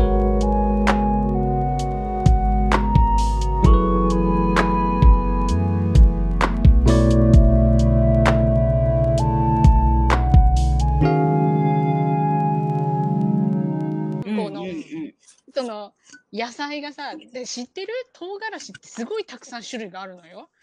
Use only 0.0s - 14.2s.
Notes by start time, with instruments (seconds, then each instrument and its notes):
Already playing: 808-style bass G#1, analog synth pad C#3 G#3 B3 F#4, tine electric piano G#3 F#4 A#4 B4 C#5, soft synth lead F#5
0.41 soft synth lead G#5, closed hi-hat
0.87 clap, closed hi-hat
1.35 soft synth lead F#5
1.79 closed hi-hat
2.26 808-style bass G#1, kick, closed hi-hat
2.72 soft synth lead A#5, clap, closed hi-hat
2.95 808-style bass G#1, kick
3.18 closed hi-hat, open hi-hat
3.41 closed hi-hat
3.63 808-style bass F#1, analog synth pad E3 A3 G#5, tine electric piano F#3 E4 G#4 A4, soft synth lead C#6, kick, closed hi-hat
3.67 tine electric piano A#4
3.73 tine electric piano B4
4.10 soft synth lead B5, closed hi-hat
4.57 clap, closed hi-hat
5.02 808-style bass F#1, kick
5.49 808-style bass F#2, closed hi-hat
5.95 808-style bass F#1, kick, closed hi-hat
6.41 clap, closed hi-hat
6.65 808-style bass B1, kick
6.86 tine electric piano B2 A3 E4 C#5, analog synth pad C#3 D3 E4, closed hi-hat, open hi-hat
6.90 tine electric piano D5
7.11 closed hi-hat
7.33 808-style bass B1, soft synth lead E5, kick, closed hi-hat
7.79 closed hi-hat
8.26 clap, closed hi-hat
9.18 soft synth lead A5, closed hi-hat
9.64 808-style bass B1, kick, closed hi-hat
10.10 soft synth lead F#5, clap, closed hi-hat
10.34 808-style bass B1, kick
10.56 closed hi-hat, open hi-hat
10.80 soft synth lead G#5, closed hi-hat
11.01 analog synth pad C#3 F#3 G#3 F5, tine electric piano D#3 C#4 F#4 G#4
11.05 tine electric piano F5
12.87 analog synth pad D#4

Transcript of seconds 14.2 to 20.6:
うんこのうんうんその、野菜がさ、で知ってる？唐辛子ってすごいたくさん種類があるのよ。